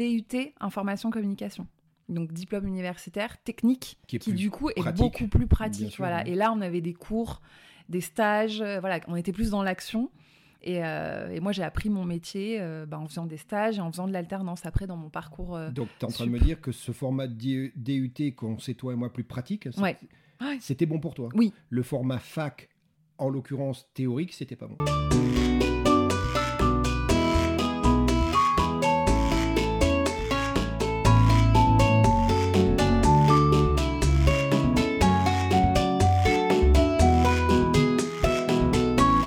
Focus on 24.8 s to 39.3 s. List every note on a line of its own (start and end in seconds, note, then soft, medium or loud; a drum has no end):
24.80 25.09 D2 medium
24.80 25.10 D3 soft
24.80 25.10 A3 soft
24.80 25.11 D4 medium
24.80 25.11 F4 medium
24.80 25.09 D6 medium
24.86 25.35 D5 medium
24.86 short guiro medium
24.86 maracas medium
25.10 25.35 B1 medium
25.10 25.59 B2 medium
25.10 25.59 D3 medium
25.10 25.60 B3 medium
25.10 25.60 D4 medium
25.10 25.60 F#4 medium
25.10 high bongo medium
25.10 long guiro medium
25.10 maracas medium
25.36 25.83 B1 medium
25.36 25.60 F#4 medium
25.36 high bongo soft
25.36 maracas soft
25.60 25.84 D3 soft
25.60 25.85 B3 medium
25.60 25.84 D4 medium
25.60 25.84 F#4 medium
25.60 25.85 B4 medium
25.60 high bongo medium
25.60 short guiro medium
25.60 maracas soft
25.85 26.21 F#2 medium
25.85 26.09 D3 medium
25.85 26.09 B3 medium
25.85 26.09 D4 medium
25.85 26.09 F#4 medium
25.85 26.09 D5 medium
25.85 26.37 D6 medium
25.85 short guiro medium
25.85 maracas medium
26.10 26.34 B4 medium
26.10 muted nylon-string guitar stroke medium
26.10 high bongo medium
26.10 long guiro medium
26.10 maracas medium
26.22 26.58 B1 medium
26.35 26.83 D4 medium
26.35 26.61 E6 loud
26.35 high bongo soft
26.35 maracas soft
26.59 27.07 B1 medium
26.59 27.08 D3 medium
26.59 27.08 B3 medium
26.59 27.09 D4 medium
26.59 27.09 F#4 medium
26.59 27.07 D6 medium
26.59 high bongo medium
26.59 low bongo medium
26.59 short guiro medium
26.59 maracas soft
26.84 27.09 B4 medium
26.84 high bongo soft
26.84 short guiro medium
26.84 maracas medium
27.09 27.33 E2 medium
27.09 27.58 B2 medium
27.09 27.57 E3 medium
27.09 27.58 G#3 medium
27.09 27.58 B3 medium
27.09 27.57 E4 medium
27.09 27.58 E4 medium
27.09 high bongo medium
27.09 long guiro medium
27.09 maracas medium
27.34 27.81 E2 medium
27.34 maracas soft
27.58 27.82 E3 soft
27.58 27.83 G#3 medium
27.58 27.83 B3 medium
27.58 27.82 E4 medium
27.58 28.07 G#4 medium
27.58 high bongo medium
27.58 short guiro medium
27.58 maracas soft
27.83 28.19 B1 medium
27.83 28.07 E3 medium
27.83 28.07 G#3 medium
27.83 28.07 B3 medium
27.83 28.07 E4 medium
27.83 28.35 B5 medium
27.83 short guiro medium
27.83 maracas medium
28.08 28.32 E4 medium
28.08 muted nylon-string guitar stroke medium
28.08 high bongo medium
28.08 long guiro medium
28.08 maracas medium
28.20 28.56 E2 medium
28.33 28.81 G#4 medium
28.33 28.59 C#6 loud
28.33 maracas soft
28.57 29.05 E2 medium
28.57 29.05 E3 medium
28.57 29.06 G#3 medium
28.57 29.06 B3 medium
28.57 29.07 E4 medium
28.57 28.84 B5 medium
28.57 high bongo medium
28.57 low bongo medium
28.57 short guiro medium
28.57 maracas soft
28.82 29.30 C#5 medium
28.82 30.77 A5 medium
28.82 short guiro medium
28.82 maracas medium
29.07 29.30 A1 medium
29.07 29.55 E3 medium
29.07 29.55 A3 medium
29.07 29.56 C#4 medium
29.07 29.56 E4 medium
29.07 high bongo medium
29.07 long guiro medium
29.07 maracas medium
29.32 29.79 A1 medium
29.32 29.56 E4 medium
29.32 high bongo soft
29.32 maracas soft
29.56 29.80 E3 medium
29.56 29.80 A3 medium
29.56 29.81 C#4 medium
29.56 29.80 E4 medium
29.56 29.81 A4 medium
29.56 high bongo medium
29.56 short guiro medium
29.56 maracas soft
29.81 30.17 E2 medium
29.81 30.05 A3 medium
29.81 30.05 C#4 medium
29.81 30.05 E4 medium
29.81 30.05 C#5 medium
29.81 short guiro medium
29.81 maracas medium
30.06 30.30 A4 medium
30.06 muted nylon-string guitar stroke medium
30.06 high bongo medium
30.06 long guiro medium
30.06 maracas medium
30.18 30.54 A1 medium
30.31 30.79 C#4 medium
30.31 high bongo soft
30.31 maracas soft
30.55 31.03 A1 medium
30.55 31.03 E3 medium
30.55 31.04 A3 medium
30.55 31.05 C#4 medium
30.55 31.05 E4 medium
30.55 high bongo medium
30.55 low bongo medium
30.55 short guiro medium
30.55 maracas soft
30.80 31.04 A4 medium
30.80 high bongo medium
30.80 short guiro medium
30.80 maracas medium
31.04 31.64 A1 loud
31.04 31.29 E3 medium
31.04 31.29 B3 medium
31.04 31.29 C#4 medium
31.04 31.28 E4 medium
31.04 31.57 B5 loud
31.04 high bongo medium
31.04 long guiro medium
31.04 maracas medium
31.29 31.53 B3 soft
31.29 31.54 C#4 soft
31.29 31.53 E4 soft
31.29 31.78 E4 medium
31.29 maracas soft
31.53 32.03 E3 medium
31.53 32.03 B3 medium
31.53 32.03 C#4 medium
31.53 32.04 E4 medium
31.53 32.03 A5 loud
31.53 high bongo medium
31.53 short guiro medium
31.53 maracas soft
31.67 31.81 A1 medium
31.79 32.03 A2 medium
31.79 32.27 C#5 medium
31.79 short guiro medium
31.79 maracas medium
32.03 32.28 F#1 medium
32.03 32.50 A5 medium
32.03 muted nylon-string guitar stroke medium
32.03 high bongo medium
32.03 long guiro medium
32.03 maracas medium
32.28 32.64 F#2 loud
32.28 32.53 A3 soft
32.28 32.53 C#4 soft
32.28 32.52 F#4 soft
32.28 32.77 A4 medium
32.28 maracas soft
32.53 32.77 C#3 medium
32.53 32.78 F#3 medium
32.53 32.78 A3 medium
32.53 32.77 C#4 medium
32.53 32.77 F#4 medium
32.53 high bongo medium
32.53 low bongo medium
32.53 short guiro medium
32.53 maracas soft
32.66 32.78 E1 medium
32.78 33.02 F#1 medium
32.78 33.02 A3 soft
32.78 33.02 C#4 soft
32.78 33.26 D4 medium
32.78 33.02 F#4 medium
32.78 33.02 G#5 medium
32.78 short guiro medium
32.78 maracas medium
33.03 33.62 D2 loud
33.03 33.27 D3 medium
33.03 33.27 A3 medium
33.03 33.27 D4 medium
33.03 33.26 F#4 medium
33.03 33.30 A5 loud
33.03 high bongo medium
33.03 long guiro medium
33.03 maracas medium
33.28 33.52 A3 soft
33.28 33.52 D4 soft
33.28 33.52 F#4 soft
33.28 33.76 A4 medium
33.28 33.75 D6 loud
33.28 high bongo soft
33.28 maracas soft
33.52 34.01 D3 medium
33.52 34.02 A3 medium
33.52 34.02 D4 medium
33.52 34.02 F#4 medium
33.52 high bongo medium
33.52 short guiro medium
33.52 maracas soft
33.65 33.77 D2 medium
33.77 34.01 C2 medium
33.77 34.26 E4 medium
33.77 short guiro medium
33.77 maracas medium
34.02 34.26 C#2 loud
34.02 muted nylon-string guitar stroke medium
34.02 high bongo medium
34.02 long guiro medium
34.02 maracas medium
34.26 34.62 C#3 medium
34.26 34.51 G#3 soft
34.26 34.51 C#4 soft
34.26 34.50 E4 soft
34.26 34.75 C#5 medium
34.26 high bongo soft
34.26 maracas soft
34.51 34.75 C#3 medium
34.51 34.75 E3 medium
34.51 34.76 G#3 medium
34.51 34.75 C#4 medium
34.51 34.75 E4 medium
34.51 high bongo medium
34.51 low bongo medium
34.51 short guiro medium
34.51 maracas soft
34.63 34.75 B1 medium
34.76 35.00 E2 medium
34.76 35.01 G#3 soft
34.76 35.00 C#4 soft
34.76 35.00 E4 medium
34.76 35.01 A4 medium
34.76 high bongo soft
34.76 short guiro medium
34.76 maracas medium
35.01 35.60 F#2 loud
35.01 35.25 C#3 medium
35.01 35.25 F#3 medium
35.01 35.25 A3 medium
35.01 35.25 C#4 medium
35.01 35.24 F#4 medium
35.01 35.48 G#5 loud
35.01 high bongo medium
35.01 long guiro medium
35.01 maracas medium
35.25 35.49 A3 soft
35.25 35.50 C#4 soft
35.25 35.50 F#4 soft
35.25 35.74 F#4 medium
35.25 maracas soft
35.50 35.99 C#3 medium
35.50 35.99 F#3 medium
35.50 35.99 A3 medium
35.50 36.00 C#4 medium
35.50 36.00 F#4 medium
35.50 36.01 F#5 loud
35.50 high bongo medium
35.50 short guiro medium
35.50 maracas soft
35.63 35.77 F#2 loud
35.75 35.99 F#3 loud
35.75 36.24 D5 medium
35.75 short guiro medium
35.75 maracas medium
36.00 36.24 F#2 medium
36.00 36.48 F#5 medium
36.00 muted nylon-string guitar stroke medium
36.00 high bongo medium
36.00 long guiro medium
36.00 maracas medium
36.25 36.61 F#3 medium
36.25 36.49 A3 soft
36.25 36.49 D4 soft
36.25 36.49 F#4 soft
36.25 36.73 A4 medium
36.25 maracas soft
36.49 36.73 D3 medium
36.49 36.74 A3 medium
36.49 36.74 D4 medium
36.49 36.73 F#4 medium
36.49 high bongo medium
36.49 low bongo medium
36.49 short guiro medium
36.49 maracas soft
36.62 36.74 C#2 medium
36.74 36.98 F#2 medium
36.74 36.99 A3 soft
36.74 36.99 D4 soft
36.74 37.23 E4 medium
36.74 36.98 F#4 medium
36.74 37.02 E5 medium
36.74 short guiro medium
36.74 maracas medium
36.99 37.58 E2 loud
36.99 37.23 B2 medium
36.99 37.24 E3 medium
36.99 37.24 G#3 medium
36.99 37.24 B3 medium
36.99 37.23 F#4 medium
36.99 37.26 F#5 loud
36.99 high bongo medium
36.99 long guiro medium
36.99 maracas medium
37.24 37.48 G#3 soft
37.24 37.49 B3 soft
37.24 37.48 F#4 soft
37.24 37.73 B4 medium
37.24 37.72 B5 loud
37.24 high bongo soft
37.24 maracas soft
37.49 37.97 B2 medium
37.49 37.97 E3 medium
37.49 37.98 G#3 medium
37.49 37.98 B3 medium
37.49 37.98 F#4 medium
37.49 high bongo medium
37.49 short guiro medium
37.49 maracas soft
37.62 37.75 E2 medium
37.74 38.21 E3 medium
37.74 38.22 G#4 medium
37.74 short guiro medium
37.74 maracas medium
37.98 muted nylon-string guitar stroke medium
37.98 high bongo medium
37.98 long guiro medium
37.98 maracas medium
38.23 38.59 E3 medium
38.23 38.47 G#3 soft
38.23 38.48 B3 soft
38.23 38.47 F#4 medium
38.23 38.72 E5 medium
38.23 high bongo soft
38.23 maracas soft
38.47 38.72 B2 medium
38.47 38.72 E3 medium
38.47 38.72 G#3 medium
38.47 38.72 B3 medium
38.47 38.71 F#4 medium
38.47 high bongo medium
38.47 low bongo medium
38.47 short guiro medium
38.47 maracas soft
38.60 38.72 C#2 medium
38.72 38.97 B1 medium
38.72 38.98 G#3 soft
38.72 38.97 B3 soft
38.72 38.97 F#4 medium
38.72 38.97 A4 medium
38.72 high bongo soft
38.72 short guiro medium
38.72 maracas medium
38.97 39.27 A1 loud
38.97 39.22 E3 medium
38.97 39.22 B3 medium
38.97 39.22 C#4 medium
38.97 39.21 E4 medium
38.97 39.27 C#6 loud
38.97 high bongo medium
38.97 long guiro medium
38.97 maracas medium
39.22 39.27 C#4 soft
39.22 39.27 E4 soft
39.22 39.27 E4 medium
39.22 maracas soft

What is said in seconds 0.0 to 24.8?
DUT information communication donc diplôme universitaire technique, qui, du coup est beaucoup plus pratique. voilà. Et là, on avait des cours, des stages, euh, voilà, on était plus dans l'action. Et, euh, moi, j'ai appris mon métier euh, bah, en faisant des stages et en faisant de l'alternance après dans mon parcours. donc, tu es en train de me dire que ce format DUT qu'on sait toi et moi plus pratique, c'était bon pour toi? Oui. Le format fac, en l'occurrence théorique, c'était pas bon?